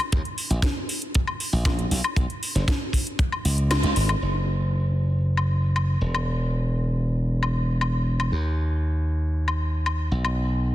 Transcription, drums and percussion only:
0.12 kick, closed hi-hat
0.25 closed hi-hat
0.38 open hi-hat
0.51 closed hi-hat
0.62 kick, snare, closed hi-hat
0.89 open hi-hat
1.02 closed hi-hat
1.15 kick, closed hi-hat
1.27 high woodblock
1.40 open hi-hat
1.65 kick, snare, closed hi-hat, high woodblock
1.79 closed hi-hat
1.91 open hi-hat
2.04 closed hi-hat, high woodblock
2.16 kick, closed hi-hat
2.30 closed hi-hat
2.43 open hi-hat
2.56 snare, closed hi-hat
2.68 kick, snare, closed hi-hat
2.93 kick, open hi-hat
3.07 closed hi-hat
3.19 kick, closed hi-hat
3.32 high woodblock
3.45 open hi-hat
3.58 closed hi-hat
3.71 snare, closed hi-hat, high woodblock
3.83 closed hi-hat
3.96 open hi-hat
4.09 high woodblock
5.37 high woodblock
5.76 high woodblock
6.15 high woodblock
7.43 high woodblock
7.81 high woodblock
8.20 high woodblock
9.48 high woodblock
9.86 high woodblock
10.25 high woodblock

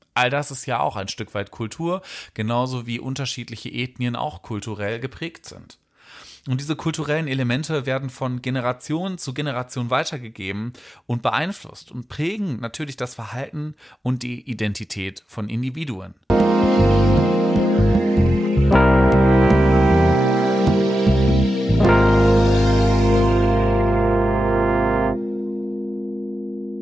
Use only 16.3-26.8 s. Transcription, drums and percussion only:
16.40 high conga
16.78 muted conga
17.17 low conga
17.56 muted conga
17.95 high conga
18.17 high conga
18.72 muted conga
19.12 muted conga
19.50 high conga
19.89 muted conga
20.67 muted conga, low conga
21.07 high conga
21.29 high conga
21.85 muted conga

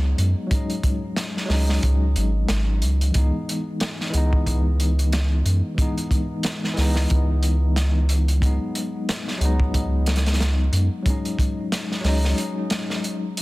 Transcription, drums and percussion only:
0.18 closed hi-hat
0.51 kick, closed hi-hat
0.70 closed hi-hat
0.83 kick, closed hi-hat
1.16 snare, closed hi-hat
1.37 snare
1.50 snare, open hi-hat
1.69 snare
1.83 kick, closed hi-hat
2.16 closed hi-hat
2.49 snare, closed hi-hat
2.82 closed hi-hat
3.01 closed hi-hat
3.14 kick, closed hi-hat
3.49 closed hi-hat
3.80 snare, closed hi-hat
4.01 snare
4.14 closed hi-hat
4.33 kick
4.46 kick, closed hi-hat
4.80 closed hi-hat
4.99 closed hi-hat
5.12 snare, closed hi-hat
5.46 closed hi-hat
5.78 kick, closed hi-hat
5.98 closed hi-hat
6.11 kick, closed hi-hat
6.43 snare, closed hi-hat
6.64 snare
6.77 snare, open hi-hat
6.96 snare
7.10 kick, closed hi-hat
7.43 closed hi-hat
7.76 snare, closed hi-hat
8.09 closed hi-hat
8.28 closed hi-hat
8.42 kick, closed hi-hat
8.75 closed hi-hat
9.09 snare, closed hi-hat
9.28 snare
9.41 closed hi-hat
9.60 kick
9.74 kick, closed hi-hat
10.06 snare, closed hi-hat
10.16 snare, closed hi-hat
10.26 snare, closed hi-hat
10.34 snare, closed hi-hat
10.40 snare, closed hi-hat
10.73 closed hi-hat
11.06 kick, closed hi-hat
11.25 closed hi-hat
11.39 kick, closed hi-hat
11.72 snare, closed hi-hat
11.92 snare
12.04 snare, open hi-hat
12.25 snare
12.38 closed hi-hat
12.70 snare, closed hi-hat
12.90 snare
13.04 closed hi-hat
13.37 closed hi-hat

